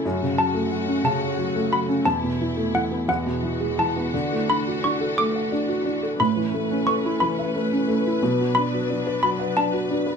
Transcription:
Already playing: C#3
0.04 F#2 A3 F#4
0.22 C#3
0.38 F#3 A5
0.54 A3
0.71 F#3
0.87 C#4
1.04 C#3 A5
1.21 C#5
1.38 F#3
1.55 A3
1.72 F#3 B5
1.89 C#4
2.04 E2 B2 E4 A5
2.23 B2
2.41 E3
2.57 A3
2.74 E3 F#5
2.91 B3
3.07 E2 E3 G#3 F#4 F#5
3.26 B2
3.43 E3
3.60 G#3
3.78 E3 A5
3.96 B3
4.13 D3 D4
4.32 A3
4.49 D4 B5
4.67 F#4
4.84 D4 C#6
5.01 A4
5.18 A3 D6
5.36 F#5
5.52 D4
5.69 F#4
5.86 D4
6.03 A4
6.20 A2 A3 C#4 B4 B5
6.36 E3
6.54 A3
6.71 C#4
6.87 A3 C#6
7.05 E4
7.20 E3 B5
7.39 E5
7.56 A3
7.72 C#4
7.88 A3
8.06 E4
8.22 B2 F#3 D4
8.40 F#3
8.55 D4 B5
8.74 F#4
8.90 D4
9.07 B4
9.23 F#3 B5
9.39 F#5
9.57 D4 A5
9.73 F#4
9.91 D4
10.07 B4

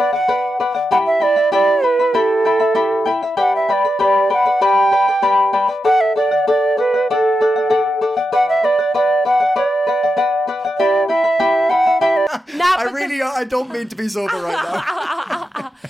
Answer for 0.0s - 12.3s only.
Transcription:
Already playing: B4
0.00 D5 F#5
0.13 D5 F#5
0.28 B4 D5 F#5
0.60 B4 D5 F#5
0.74 D5 F#5
0.91 E4 G4 E5 F#5 G5 B5
1.06 E5
1.20 E4 D5 E5 G5 B5
1.36 E4 E5 B5
1.52 E4 G4 D5 E5 G5 B5
1.82 E4 B4 E5 G5 B5
1.99 E4 E5 B5
2.14 E4 G4 A4 E5 G5 B5
2.45 E4 E5 G5 B5
2.59 E4 E5 B5
2.75 E4 G4 E5 G5 B5
3.05 E4 E5 G5 B5
3.23 E4 E5 B5
3.37 G4 B4 D5 F#5 G5 B5
3.56 E5
3.69 B4 D5 G5 B5
3.85 B4 D5 B5
3.99 G4 B4 D5 G5 B5
4.30 B4 D5 F#5 G5 B5
4.46 B4 D5 B5
4.61 G4 B4 D5 G5 B5
4.91 B4 D5 G5 B5
5.08 B4 D5 B5
5.22 G4 B4 D5 G5 B5
5.53 B4 D5 G5 B5
5.68 B4 D5 B5
5.85 A4 D5 F#5
6.01 E5
6.16 A4 D5 F#5
6.31 D5 F#5
6.47 A4 D5 F#5
6.77 A4 B4 D5 F#5
6.94 D5 F#5
7.10 A4 D5 F#5
7.41 A4 D5 F#5
7.56 D5 F#5
7.70 A4 D5 F#5
8.01 A4 D5 F#5
8.17 D5 F#5
8.32 B4 D5 F#5
8.49 E5
8.63 B4 D5 F#5
8.79 D5 F#5
8.94 B4 D5 F#5
9.25 B4 D5 F#5
9.40 D5 F#5
9.56 B4 D5 F#5
9.87 B4 D5 F#5
10.03 D5 F#5
10.17 B4 D5 F#5
10.47 B4 D5 F#5
10.65 D5 F#5
10.78 E4 G4 D5 E5 G5 B5
11.08 E4 E5 G5 B5
11.24 E4 E5 B5
11.40 E4 G4 E5 G5 B5
11.70 E4 E5 F#5 G5 B5
11.86 E4 E5 B5
12.01 E4 G4 E5 G5 B5
12.17 D5

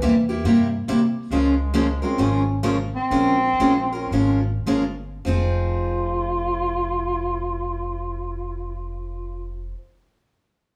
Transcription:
Already playing: E3
0.01 E2 C3 G3 A#3 E4 G4
0.29 A#3 E4 G4
0.44 G2 C3 G3 A#3 E4 G4
0.88 C3 G3 A#3 E4 G4
1.31 C#2 C#3 F3 G#3 C#4 F4 A#4
1.74 C#3 F3 G#3 C#4 F4 A#4
2.02 G#3 C4 C#4 F4 A#4
2.18 G#1 C#3 F3 G#3 C#4 F4 A#4
2.63 C#3 F3 G#3 C#4 F4 A#4
2.95 C4
3.11 A#1 F3 G#3 C#4 F4 A#4
3.59 A#1 F3 G#3 C#4 F4 A#4
3.92 C#4 F4 A#4
4.11 G#1 F3 G#3 C#4 F4 A#4
4.66 G1 F3 G#3 C#4 F4 A#4
5.25 F1 F3 C4 D#4 F4 G#4

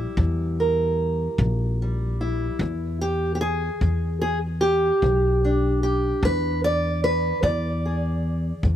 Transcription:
Already playing: G3 E4
0.17 E2 A#2, kick
0.60 A#4
1.38 A#1 C#3, kick
1.82 G3
2.21 E4
2.59 E2, kick
3.01 G4
3.35 G4
3.41 G#4
3.81 E2 G#3, kick
4.22 G#4
4.61 G4
5.02 B1 E2, kick
5.45 D4
5.83 G4
6.23 E2 G#3 B4, kick
6.64 D5
7.04 B4
7.43 E2 D5, kick
7.86 G#4
8.63 E2 G#3, kick

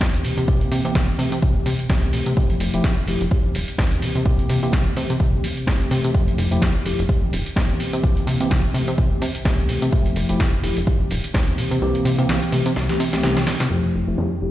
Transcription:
0.00 D#2 E3 A#3 C4 G4, kick, snare, shaker
0.14 closed hi-hat
0.24 C3, open hi-hat, shaker
0.37 C3, closed hi-hat, shaker
0.47 C2 E3 A#3 C4 G4, kick, shaker
0.61 C3, closed hi-hat
0.71 C3, open hi-hat, shaker
0.84 C3 E3 A#3 C4 G4, closed hi-hat, shaker
0.95 C2, kick, snare
1.18 C3 E3 A3 C4 G4, open hi-hat, shaker
1.32 C3, closed hi-hat, shaker
1.42 C2, kick, shaker
1.55 C3 E3 A3 C4 G4
1.66 C3, open hi-hat, shaker
1.79 C2, closed hi-hat, shaker
1.89 C2 E3 A3 C4 G4, kick, snare
2.03 closed hi-hat
2.13 C3, open hi-hat, shaker
2.26 C3, closed hi-hat, shaker
2.37 F2 F3 A3 E4 G4, kick, shaker
2.50 F1, closed hi-hat
2.60 F1, open hi-hat, shaker
2.73 F1 F3 A3 E4 G4, closed hi-hat, shaker
2.84 F2, kick, snare, shaker
3.07 F1 F3 A3 E4 G4, open hi-hat, shaker
3.21 F1, closed hi-hat, shaker
3.31 D#2, kick, shaker
3.44 D#1 F3 C4 D#4 G4
3.55 D#1, open hi-hat, shaker
3.68 D#2, closed hi-hat, shaker
3.78 D#2 E3 A#3 C4 G4, kick, snare, shaker
3.92 closed hi-hat
4.02 C3, open hi-hat, shaker
4.15 C3, closed hi-hat, shaker
4.25 C2 E3 A#3 C4 G4, kick, shaker
4.39 C3, closed hi-hat
4.49 C3, open hi-hat, shaker
4.63 C3 E3 A#3 C4 G4, closed hi-hat, shaker
4.73 C2, kick, snare, shaker
4.96 C3 E3 A3 C4 G4, open hi-hat, shaker
5.10 C3, closed hi-hat, shaker
5.20 C2, kick, shaker
5.33 E3 A3 C4 G4
5.44 C3, open hi-hat, shaker
5.57 closed hi-hat, shaker
5.67 C2 E3 A3 C4 G4, kick, snare, shaker
5.81 closed hi-hat
5.91 C3, open hi-hat, shaker
6.04 C3, closed hi-hat, shaker
6.14 F2 F3 A3 E4 G4, kick, shaker
6.28 F1, closed hi-hat
6.38 F1, open hi-hat, shaker
6.51 F1 F3 A3 E4 G4, closed hi-hat, shaker
6.62 F2, kick, snare, shaker
6.85 F1 F3 A3 E4 G4, open hi-hat, shaker
6.99 F1, closed hi-hat, shaker
7.09 D#2, kick, shaker
7.22 D#1 F3 C4 D#4 G4
7.33 D#1, open hi-hat, shaker
7.46 D#2, closed hi-hat, shaker
7.56 D#2 E3 A#3 C4 G4, kick, snare, shaker
7.70 closed hi-hat
7.80 C3, open hi-hat, shaker
7.93 C3, closed hi-hat, shaker
8.03 C2 E3 A#3 C4 G4, kick, shaker
8.17 C3, closed hi-hat
8.27 C3, open hi-hat, shaker
8.40 C3 E3 A#3 C4 G4, closed hi-hat, shaker
8.51 C2, kick, snare, shaker
8.74 C3 E3 A3 C4 G4, open hi-hat, shaker
8.88 C3, closed hi-hat, shaker
8.98 C2, kick, shaker
9.11 C3 E3 A3 C4 G4
9.22 C3, open hi-hat, shaker
9.35 C2, closed hi-hat, shaker
9.45 C2 E3 A3 C4 G4, kick, snare, shaker
9.58 closed hi-hat
9.69 C3, open hi-hat, shaker
9.82 C3, closed hi-hat, shaker
9.92 F3 A3 E4 G4, kick, shaker
10.06 F1, closed hi-hat
10.16 F1, open hi-hat, shaker
10.29 F1 F3 A3 E4 G4, closed hi-hat, shaker
10.40 F2, kick, snare, shaker
10.63 F1 F3 A3 E4 G4, open hi-hat, shaker
10.77 F1, closed hi-hat, shaker
10.87 D#2, kick, shaker
11.00 D#1 F3 C4 D#4 G4
11.11 D#1, open hi-hat, shaker
11.24 D#2, closed hi-hat, shaker
11.34 D#2 E3 A#3 C4 G4, kick, snare, shaker
11.48 closed hi-hat
11.58 C3, open hi-hat, shaker
11.71 C3, closed hi-hat, shaker
11.81 C2 E3 A#3 C4 G4, shaker
11.95 C3, closed hi-hat
12.05 C3, open hi-hat, shaker
12.18 C3 E3 A#3 C4 G4, closed hi-hat, shaker
12.29 C2, snare, shaker
12.42 closed hi-hat
12.52 C3 E3 A3 C4 G4, open hi-hat, shaker
12.66 C3, closed hi-hat, shaker
12.76 C2, snare, shaker
12.89 C3 E3 A3 C4 G4, snare, closed hi-hat
13.00 C3, open hi-hat, shaker
13.13 C2 E3 A3 C4 G4, snare, closed hi-hat, shaker
13.23 C2 E3 A3 C4 G4, snare, shaker
13.37 snare, closed hi-hat
13.47 C3, snare, open hi-hat, shaker
13.60 C3, snare, closed hi-hat, shaker
13.70 F2 F3 A3 E4 G4
13.84 F1
13.94 F1
14.07 F1 F3 A3 E4 G4
14.18 F2, snare
14.41 F1 F3 A3 E4 G4

